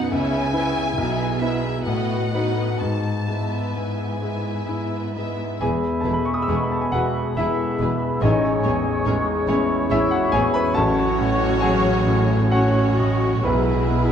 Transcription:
Already playing: F#2 B3 D#4 F#4 B4 F#5
0.11 C#2 C#3 B3 C#4 E4 E5 G#5
0.54 B3 C#4 E4 B4 E5
0.97 B1 B2 B3 E4 G#4 E5
1.40 B3 E4 G#4 B4 E5
1.85 A2 B3 F#4 B4 D#5 F#5
2.32 B3 D#4 F#4 B4 D#5
2.80 G#2 A5
3.27 G#3 B3 E4 B4 E5
3.75 G#2 B3 G#5
4.22 G#3 B3 E4 B4 E5
4.69 G#2 E4
5.14 G#3 B3 E4 B4 E5
5.60 E1 E2 G#3 B3 E4 G#4 B4 E5 G#5 B5
6.01 G#4 A4 B4 A5
6.05 E1 E2 B2 E4
6.13 B5
6.25 C#6
6.34 D#6
6.42 E6
6.48 E1 E2 G#3 B3 E4 G#4 B4 D#6
6.56 C#6
6.63 B5
6.72 A5
6.81 G#5
6.92 E1 E2 B2 E4 F#4 G#4 B4 F#5
7.36 E1 E2 E4 G#4 B4 E5 B5
7.79 E1 E2 B2 E4 G#4 B4
8.21 A1 A2 C#4 D#4 G#4 C#5 D#5 C#6
8.63 A1 E2 A2 C#4 G#4 C#5
9.05 A1 A2 G#3 C#4 D#4 G#4 C#5
9.47 A1 E2 A2 C#4 E4 G#4 C#5
9.90 A1 A2 C#4 E4 G#4 C#5 E5 C#6
10.11 F#4 F#5
10.32 A1 E2 A2 C#4 G#4 C#5 G#5
10.54 B4 B5
10.74 A1 A2 F#3 C#4 F#4 A4 C#5 A5 C#6
11.20 A2
11.61 F#3 G#4 G#5
12.07 A2
12.51 C#4 F#4 C#5 F#5 C#6
12.98 A2 D#5
13.43 B1 B2 G#3 B3 E4 G#4 B4 E5 B5
13.91 B2

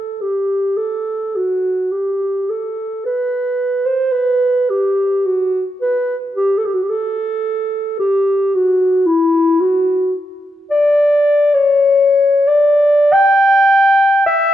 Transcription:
Already playing: A4
0.22 G4
0.77 A4
1.36 F#4
1.91 G4
2.50 A4
3.06 B4
3.86 C5
4.12 B4
4.70 G4
5.26 F#4
5.81 B4
6.36 G4
6.58 A4
6.66 G4
6.74 F#4
6.82 G4
6.90 A4
7.99 G4
8.55 F#4
9.07 E4
9.61 F#4
10.71 D5
11.54 C#5
12.47 D5
13.13 G5
14.26 E5

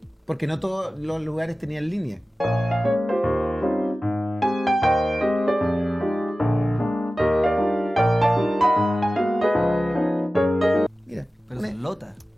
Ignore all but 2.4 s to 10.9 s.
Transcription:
Already playing: C#5 F5 G#5
2.44 A#1
2.71 F5
2.84 G#3 A#3 C#4 C#5
3.09 F4 G4 C5
3.24 D#2
3.62 G3 C4 C#4 D#4 F4
4.02 G#2
4.42 G#3 C4 G4 G#5
4.67 G5
4.82 D#2 C5 D#5 G5
5.21 G#3 C4 G4 D#5
5.47 G4 G#4 D5
5.61 F2
6.00 G#3 D#4 F4 G4
6.39 A#1 D3
6.79 G#3 A#3 D4
7.17 D#2 G4 A#4 D#5
7.44 A#4 D5 F5
7.58 G3 D4 D#4 F4
7.96 A#1 A#4 D5 G5
8.21 D5 F5 A5
8.36 G3 D4 D#4 F4
8.61 D#5 F#5 B5
8.76 G#2 G#3
9.02 G#5
9.15 G#3 A#3 B3 F#4 F5
9.41 G#4 B4 D#5
9.55 C#2 F3
9.95 F3 B3 C#4 D#4
10.35 F#2 G#4 A#4 C#5
10.61 G#4 A#4 D#5
10.74 F#3 G#3 A#3 D#4

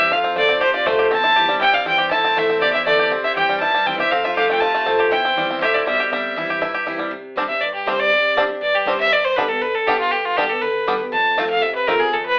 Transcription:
Already playing: G3 C4 E4 E5
0.00 G4
0.12 F2 F4 F5
0.24 C4
0.35 F3 A3 C4 F4 D5
0.48 C4 F4
0.61 C3 G4 C5
0.74 F4 D5
0.85 F3 A3 C4 F4 C5
0.99 G4
1.11 E2 C4 A5
1.24 E4
1.36 E3 G3 C4 E4 G4
1.49 G3 C4 E4
1.61 C3 E4 G5
1.73 G3 F5
1.85 E3 G3 C4 E4 G5
1.98 G4
2.11 A2 E4 A5
2.24 C4
2.36 E3 A3 C4 E4 E5
2.50 C4
2.61 E2 G4 D5
2.73 E4 E5
2.86 E3 A3 C4 E4 D5
2.99 G4
3.10 C3 C4
3.24 E4 E5
3.35 E3 G3 C4 E4 G4 G5
3.49 G3
3.60 G2 E4 A5
3.74 G3
3.86 E3 G3 C4 E4 G5
3.98 C4 E4 G4 E5
4.11 F2 C4 F5
4.24 F4 E5
4.36 F3 A3 C4 F4 G4 F5
4.49 A3 G5
4.60 C3 F4 A5
4.74 A3
4.86 F3 A3 C4 F4
5.00 G4
5.11 E2 E4 G5
5.25 C4
5.36 E3 G3 C4 E4
5.48 C4 E4
5.61 A2 G4 E5
5.74 E4 D5
5.86 B2 G3 E5
6.00 G4
6.12 C3 G3 E5
6.36 E3 G3 C4 E4
6.50 G4
6.61 G2 E4
6.74 G4
6.86 E3 G3 C4 E4
6.98 G3 C4 E4
7.11 C3
7.36 G3 C4 D4 G4
7.49 D4 G4 E5
7.62 G2 D5
7.74 G4
7.86 G3 C4 D4 G4 C5
7.99 D5
8.12 C3
8.36 G3 C4 D4 G4
8.48 D4 G4
8.61 G2 D5
8.75 G4
8.85 G3 C4 D4 G4 C5
9.01 E5
9.11 G2 D5
9.25 C5
9.36 D3 G3 B3 D4 G4 B4
9.49 B3 G4 A4
9.61 D3 B4
9.75 A4
9.86 D3 G3 B3 D4 G4
9.99 B3 F4 G4
10.12 G2 G4
10.25 F4
10.37 D3 G3 B3 D4 G4
10.49 B3 G4 A4
10.61 D3 B4
10.87 D3 G3 B3 D4 G4
11.00 B3 G4
11.12 F2 A5
11.36 F3 A3 C4 F4
11.50 F5
11.62 C3 E5
11.75 B4
11.87 F3 A3 C4 F4 A#4
11.99 C4 F4 G#4
12.13 F2 A4
12.26 B4

